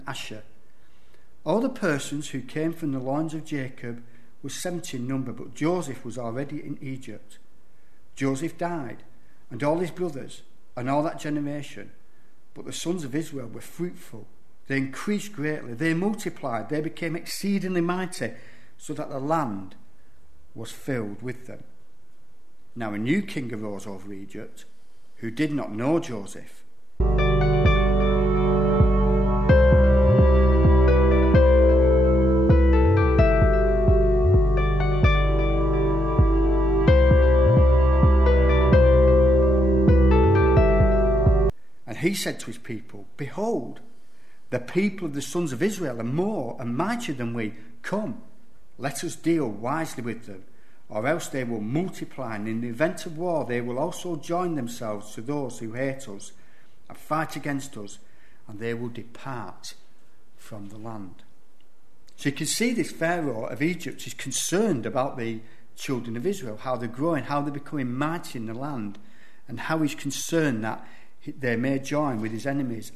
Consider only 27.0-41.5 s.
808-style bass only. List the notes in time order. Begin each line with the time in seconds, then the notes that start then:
Already playing: G1
27.65 G1
28.80 G1
29.49 C2
29.72 C2
30.07 C3
30.19 C2
30.65 C2
31.34 C2
32.49 C2
32.84 G2
33.01 C2
33.19 G1
33.42 G1
33.88 G1
34.23 G2
34.34 G1
35.03 G1
36.19 G1
36.88 C2
37.11 C2
37.45 C3
37.57 C2
38.03 C2
38.72 C2
39.88 C2
40.23 G2
40.40 C2
40.57 G1
40.80 G1
41.26 G1